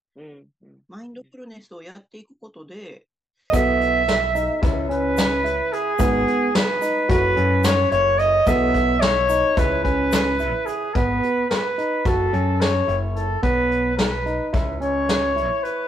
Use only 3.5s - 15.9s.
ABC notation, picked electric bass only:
X:1
M:9/8
L:1/8
Q:3/8=73
K:Bmix
V:1 name="Picked electric bass" clef=bass
B,,,4 C,,4 z | G,,, z3 F,,, F,,2 F,,,2 | B,,,4 C,,4 z | G,,, z3 F,,, F,,2 F,,,2 |
B,,,4 C,,4 z |]